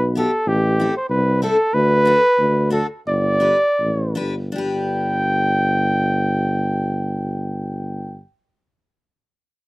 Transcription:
0.00 0.24 B1 medium
0.00 0.13 B4 loud
0.15 0.29 B3 soft
0.15 0.30 E4 soft
0.15 0.30 G4 medium
0.15 0.49 A4 medium
0.46 0.87 A1 loud
0.46 0.95 G4 loud
0.80 0.93 C4 medium
0.80 0.93 E4 medium
0.80 0.94 A4 medium
0.97 1.09 C5 medium
1.10 1.50 C2 loud
1.10 1.40 B4 medium
1.42 1.56 C4 medium
1.42 1.56 E4 medium
1.42 1.56 A4 medium
1.42 1.75 A4 loud
1.74 2.15 D2 loud
1.74 2.72 B4 loud
2.05 2.19 D4 medium
2.05 2.19 F#4 soft
2.05 2.20 A4 medium
2.39 2.82 D2 loud
2.70 2.85 D4 medium
2.70 2.86 F#4 medium
2.70 2.87 A4 medium
2.70 2.86 A4 medium
3.07 3.52 G1 medium
3.07 4.14 D5 loud
3.40 3.56 D4 medium
3.40 3.56 G4 medium
3.40 3.56 B4 medium
3.80 4.15 A1 medium
4.15 4.33 D4 medium
4.15 4.34 G4 medium
4.15 4.34 B4 medium
4.19 4.54 G1 medium
4.52 8.14 D4 medium
4.52 8.18 G4 medium
4.57 8.21 G1 medium
4.57 8.20 B4 medium
4.57 8.19 G5 medium

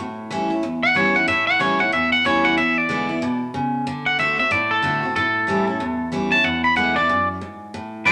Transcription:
0.00 0.60 A2 loud
0.30 0.50 E3 medium
0.30 0.50 G3 medium
0.30 0.50 C#4 loud
0.30 0.49 E4 loud
0.50 0.64 C#4 medium
0.50 0.63 E4 medium
0.63 1.25 E2 medium
0.83 0.96 F#5 loud
0.95 1.14 E3 medium
0.95 1.14 G3 medium
0.95 1.15 C#4 loud
0.95 1.13 E4 loud
0.95 1.15 C#5 medium
1.14 1.28 C#4 medium
1.14 1.27 E4 medium
1.14 1.28 F#5 medium
1.28 1.90 A2 loud
1.28 1.47 E5 loud
1.47 1.60 F#5 loud
1.59 1.79 E3 medium
1.59 1.79 G3 loud
1.59 1.80 C#4 loud
1.59 1.78 E4 loud
1.59 1.80 C#5 loud
1.79 1.93 C#4 soft
1.79 1.92 E4 medium
1.79 1.93 F#5 medium
1.92 2.55 E2 medium
1.92 2.12 E5 medium
2.12 2.25 F#5 loud
2.25 2.56 E3 medium
2.25 2.56 G3 medium
2.25 2.57 C#4 loud
2.25 2.57 E4 loud
2.25 2.45 C#5 medium
2.45 2.57 F#5 loud
2.58 3.20 E2 loud
2.58 2.78 E5 loud
2.78 3.40 D5 loud
2.89 3.08 D3 loud
2.89 3.09 G#3 medium
2.89 3.09 B3 loud
2.89 3.08 E4 medium
3.09 3.22 B3 medium
3.09 3.22 E4 medium
3.22 3.53 B2 medium
3.54 3.85 C#3 medium
3.87 4.17 D3 loud
4.06 4.19 F#5 loud
4.19 4.38 D3 medium
4.19 4.38 A3 medium
4.19 4.38 C4 medium
4.19 4.36 F#4 medium
4.19 4.38 E5 loud
4.38 4.51 C4 soft
4.38 4.50 F#4 medium
4.38 4.52 E5 medium
4.51 5.13 A2 loud
4.51 4.71 D5 loud
4.71 5.15 A4 loud
4.82 5.02 D3 medium
4.82 5.02 A3 loud
4.82 5.03 C4 loud
4.82 5.02 F#4 loud
5.03 5.16 C4 medium
5.03 5.15 F#4 medium
5.16 5.78 A2 loud
5.16 6.10 A4 loud
5.47 5.66 E3 medium
5.47 5.67 G3 loud
5.47 5.67 C#4 medium
5.47 5.66 E4 loud
5.67 5.81 C#4 medium
5.67 5.80 E4 medium
5.80 6.42 E2 medium
6.12 6.31 E3 medium
6.12 6.31 G3 loud
6.12 6.32 C#4 medium
6.12 6.30 E4 loud
6.31 6.45 C#4 medium
6.31 6.44 E4 medium
6.31 6.45 A5 loud
6.44 7.07 E2 loud
6.44 6.64 F#5 loud
6.64 6.76 B5 loud
6.76 6.95 D3 loud
6.76 6.96 G#3 loud
6.76 6.96 B3 loud
6.76 6.95 E4 medium
6.76 6.96 F#5 loud
6.96 7.10 B3 medium
6.96 7.09 E4 medium
6.96 7.28 D5 medium
7.09 7.41 F#2 medium
7.41 7.73 G#2 medium
7.74 8.11 A2 loud
8.05 8.11 E3 loud
8.05 8.11 G3 medium
8.05 8.11 C#4 medium
8.05 8.11 E4 medium
8.05 8.11 C#5 medium
8.05 8.11 E5 medium

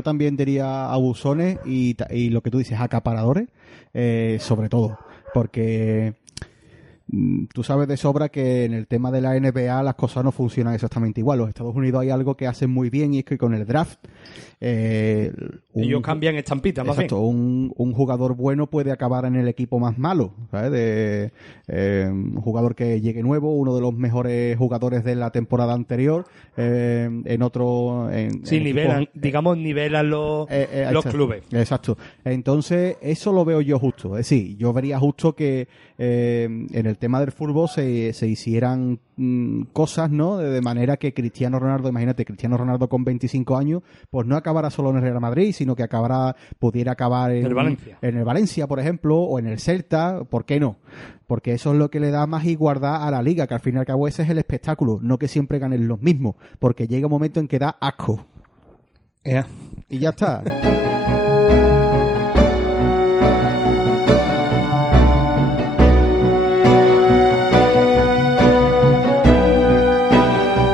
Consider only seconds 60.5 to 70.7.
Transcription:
60.50 62.31 G#5 medium
60.62 60.70 B1 medium
60.62 60.71 B1 medium
60.62 60.72 B2 medium
60.62 60.83 G#3 medium
60.62 62.36 G#3 medium
60.62 62.36 G#4 loud
60.62 60.83 E5 medium
60.84 60.94 B2 medium
60.84 60.92 G#3 medium
60.84 60.92 G#4 medium
61.05 61.13 B1 medium
61.05 61.15 B1 medium
61.05 61.15 B2 medium
61.05 61.14 G#3 medium
61.05 61.15 C#5 medium
61.27 taiko mid medium
61.48 61.57 B1 medium
61.48 61.56 B1 medium
61.48 61.58 B2 medium
61.48 61.69 G#3 medium
61.48 61.69 E5 medium
61.48 taiko medium
61.70 taiko mid medium
61.92 62.00 B1 medium
61.92 62.01 B2 medium
61.92 62.00 G#3 medium
61.92 62.01 C#5 medium
61.92 taiko mid medium
62.14 62.22 B2 medium
62.14 62.22 G#3 medium
62.14 62.23 G#4 medium
62.34 62.44 B1 medium
62.34 62.44 B2 medium
62.34 64.04 F#3 medium
62.34 62.55 A3 medium
62.34 64.04 F#4 loud
62.34 62.56 D5 medium
62.34 65.77 F#5 medium
62.34 taiko loud
62.78 62.87 B1 medium
62.78 62.86 B2 medium
62.78 62.87 A3 medium
62.78 62.88 A4 medium
63.21 63.30 B1 medium
63.21 63.29 B2 medium
63.21 63.41 A3 medium
63.21 63.42 D5 medium
63.43 63.51 B2 medium
63.43 63.51 A3 medium
63.43 63.52 F#4 medium
63.64 63.72 B1 medium
63.64 63.73 B1 medium
63.64 63.72 B2 medium
63.64 63.72 A3 medium
63.64 63.72 A4 medium
63.85 63.93 B2 medium
63.85 63.94 A3 medium
63.85 63.94 F#4 medium
64.06 64.15 B1 medium
64.06 64.16 B1 loud
64.06 64.14 B2 medium
64.06 65.61 D3 medium
64.06 64.27 A3 medium
64.06 65.75 D4 loud
64.06 64.27 D5 medium
64.28 64.37 B2 medium
64.28 64.36 A3 medium
64.28 64.37 F#4 medium
64.50 64.58 B1 medium
64.50 64.59 B1 medium
64.50 64.58 B2 medium
64.50 64.58 A3 medium
64.50 64.58 A4 medium
64.72 taiko mid medium
64.92 65.00 B1 medium
64.92 65.02 B1 medium
64.92 65.01 B2 medium
64.92 65.13 A3 medium
64.92 65.13 D5 medium
64.92 taiko medium
65.14 taiko mid medium
65.35 65.44 B1 medium
65.35 65.45 B2 medium
65.35 65.43 A3 medium
65.35 65.44 A4 medium
65.35 taiko mid medium
65.56 65.66 B2 medium
65.56 65.64 A3 medium
65.56 65.66 F#4 medium
65.78 65.87 B1 loud
65.78 65.87 B1 medium
65.78 67.05 B2 medium
65.78 65.87 B2 loud
65.78 67.49 F#3 loud
65.78 65.99 B3 loud
65.78 67.35 F#4 loud
65.78 65.99 D5 medium
65.78 69.21 F#5 medium
65.78 taiko loud
66.20 66.30 B1 medium
66.20 66.29 B1 medium
66.20 66.30 B2 medium
66.20 66.28 B3 medium
66.20 66.30 B4 medium
66.64 66.73 B1 loud
66.64 66.73 B2 loud
66.64 66.85 B3 medium
66.64 66.85 D5 medium
66.86 66.96 B2 medium
66.86 66.94 B3 medium
66.86 66.95 F#4 medium
67.07 67.16 B1 medium
67.07 67.17 B1 medium
67.07 67.17 B2 medium
67.07 67.15 B3 medium
67.07 67.17 B4 medium
67.29 67.40 B2 medium
67.29 67.38 B3 medium
67.29 67.37 F#4 medium
67.52 67.61 B1 loud
67.52 67.60 B1 medium
67.52 67.61 B2 medium
67.52 67.72 B3 medium
67.52 68.37 B3 loud
67.52 68.37 B4 loud
67.52 67.72 D5 medium
67.73 67.83 B2 medium
67.73 67.83 B3 medium
67.73 67.81 F#4 medium
67.95 68.03 B1 medium
67.95 68.04 B1 medium
67.95 68.05 B2 medium
67.95 68.04 B3 medium
67.95 68.03 B4 medium
68.18 taiko mid medium
68.37 68.47 B1 medium
68.37 68.47 B1 loud
68.37 68.47 B2 medium
68.37 69.02 B3 loud
68.37 68.59 B3 medium
68.37 69.03 B4 loud
68.37 68.58 D5 medium
68.37 taiko medium
68.61 taiko mid medium
68.81 68.89 B1 medium
68.81 68.90 B1 medium
68.81 68.91 B2 medium
68.81 68.91 B3 medium
68.81 68.89 B4 medium
68.81 taiko mid medium
69.02 69.12 B2 medium
69.02 69.13 B3 medium
69.02 69.26 C#4 medium
69.02 69.10 F#4 medium
69.02 69.26 C#5 loud
69.24 69.32 B1 medium
69.24 69.34 B1 loud
69.24 70.51 B2 medium
69.24 69.34 B2 loud
69.24 70.12 B3 loud
69.24 69.46 B3 medium
69.24 70.12 B4 loud
69.24 69.45 E5 medium
69.24 70.73 G5 medium
69.24 taiko loud
69.68 69.77 B1 medium
69.68 69.76 B1 medium
69.68 69.78 B2 medium
69.68 69.78 B3 medium
69.68 69.76 B4 medium
70.11 70.20 B1 loud
70.11 70.21 B2 loud
70.11 70.73 G3 medium
70.11 70.32 B3 medium
70.11 70.73 G4 loud
70.11 70.32 E5 medium
70.33 70.42 B2 medium
70.33 70.42 B3 medium
70.33 70.41 G4 medium
70.54 70.64 B1 medium
70.54 70.63 B1 medium
70.54 70.64 B2 medium
70.54 70.63 B3 medium
70.54 70.62 B4 medium

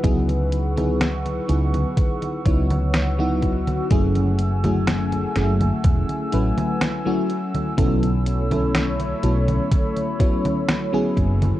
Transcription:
0.00 1.37 C#2 loud
0.00 0.71 F#3 medium
0.00 0.71 B3 medium
0.00 0.71 D#4 medium
0.00 0.71 E4 medium
0.00 3.87 B4 medium
0.00 7.74 F#5 medium
0.00 11.59 E6 medium
0.00 kick loud
0.00 closed hi-hat medium
0.00 high conga soft
0.04 0.71 G#4 loud
0.04 3.87 C#6 medium
0.29 closed hi-hat soft
0.29 high conga soft
0.52 closed hi-hat medium
0.76 1.43 F#3 medium
0.76 1.43 B3 medium
0.76 1.43 D#4 medium
0.76 1.43 E4 medium
0.76 1.44 G#4 medium
0.76 closed hi-hat soft
0.76 high conga medium
1.01 snare loud
1.01 closed hi-hat medium
1.01 high conga soft
1.26 closed hi-hat soft
1.26 high conga soft
1.48 1.83 C#2 medium
1.48 2.40 F#3 medium
1.48 2.40 B3 medium
1.48 2.40 D#4 medium
1.48 2.40 E4 medium
1.48 2.40 G#4 medium
1.48 closed hi-hat medium
1.74 closed hi-hat soft
1.74 high conga medium
1.97 kick loud
1.97 closed hi-hat medium
1.97 high conga soft
2.22 closed hi-hat soft
2.22 high conga soft
2.45 3.79 C#2 medium
2.45 3.13 F#3 medium
2.45 3.13 B3 medium
2.45 3.13 D#4 medium
2.45 3.13 E4 medium
2.45 3.13 C#5 medium
2.45 kick loud
2.45 closed hi-hat medium
2.70 closed hi-hat soft
2.70 high conga medium
2.94 snare loud
2.94 closed hi-hat medium
2.94 high conga soft
3.18 3.85 F#3 loud
3.18 3.85 B3 medium
3.18 3.85 D#4 medium
3.18 3.86 E4 medium
3.18 3.86 F#4 loud
3.18 high conga soft
3.42 kick medium
3.42 closed hi-hat soft
3.67 closed hi-hat soft
3.67 high conga medium
3.90 5.24 F#1 loud
3.90 4.58 F#3 medium
3.90 4.58 A3 medium
3.90 7.74 A3 medium
3.90 4.58 C#4 medium
3.90 4.59 E4 medium
3.90 4.59 G#4 loud
3.90 5.83 G#5 medium
3.90 kick loud
3.90 closed hi-hat medium
3.90 high conga soft
4.15 closed hi-hat soft
4.15 high conga soft
4.39 closed hi-hat medium
4.64 5.30 F#3 medium
4.64 5.30 A3 medium
4.64 5.31 C#4 medium
4.64 5.31 E4 medium
4.64 5.31 G#4 medium
4.64 closed hi-hat soft
4.64 high conga medium
4.87 snare loud
4.87 closed hi-hat medium
4.87 high conga soft
5.12 closed hi-hat soft
5.12 high conga soft
5.35 5.70 F#1 loud
5.35 6.27 F#3 medium
5.35 6.27 A3 medium
5.35 6.27 C#4 medium
5.35 6.27 E4 medium
5.35 6.28 G#4 medium
5.35 snare medium
5.35 closed hi-hat medium
5.61 closed hi-hat soft
5.61 high conga medium
5.84 6.02 E1 medium
5.84 7.76 G#5 medium
5.84 kick loud
5.84 closed hi-hat medium
5.84 high conga soft
6.09 closed hi-hat soft
6.09 high conga soft
6.32 6.50 A1 medium
6.32 7.00 F#3 medium
6.32 7.00 A3 medium
6.32 7.00 C#4 medium
6.32 7.00 E4 medium
6.32 7.01 B4 medium
6.32 closed hi-hat medium
6.58 closed hi-hat soft
6.58 high conga medium
6.81 snare loud
6.81 closed hi-hat medium
6.81 high conga soft
7.05 7.72 F#3 loud
7.05 7.72 A3 medium
7.05 7.72 C#4 medium
7.05 7.73 E4 medium
7.05 7.73 F#4 loud
7.05 high conga soft
7.30 closed hi-hat soft
7.55 closed hi-hat soft
7.55 high conga medium
7.77 9.12 B1 loud
7.77 8.45 F#3 loud
7.77 11.59 A3 medium
7.77 8.45 B3 medium
7.77 8.45 C#4 medium
7.77 8.46 E4 medium
7.77 8.46 A4 loud
7.77 11.59 C#5 medium
7.77 11.59 B5 medium
7.77 kick loud
7.77 closed hi-hat medium
7.77 high conga soft
8.03 closed hi-hat soft
8.03 high conga soft
8.26 closed hi-hat medium
8.51 9.17 F#3 medium
8.51 9.17 B3 medium
8.51 9.18 C#4 medium
8.51 9.18 E4 medium
8.51 9.18 A4 medium
8.51 closed hi-hat soft
8.51 high conga medium
8.75 snare loud
8.75 closed hi-hat loud
8.75 high conga soft
9.00 closed hi-hat soft
9.00 high conga soft
9.23 9.57 B1 loud
9.23 10.14 F#3 medium
9.23 10.14 B3 medium
9.23 10.14 C#4 medium
9.23 10.15 E4 medium
9.23 10.15 A4 medium
9.23 closed hi-hat medium
9.48 closed hi-hat soft
9.48 high conga medium
9.72 kick loud
9.72 closed hi-hat medium
9.72 high conga soft
9.97 closed hi-hat soft
9.97 high conga soft
10.19 10.87 F#3 medium
10.19 10.87 B3 medium
10.19 10.87 C#4 medium
10.19 10.88 E4 medium
10.19 10.88 C#5 medium
10.19 kick loud
10.19 closed hi-hat medium
10.45 closed hi-hat soft
10.45 high conga medium
10.69 snare loud
10.69 closed hi-hat medium
10.69 high conga soft
10.93 11.59 F#3 loud
10.93 11.59 B3 medium
10.93 11.59 C#4 medium
10.93 11.59 E4 medium
10.93 11.59 G#4 loud
10.93 high conga soft
11.17 11.51 F#1 loud
11.17 kick medium
11.17 closed hi-hat soft
11.42 closed hi-hat soft
11.42 high conga medium

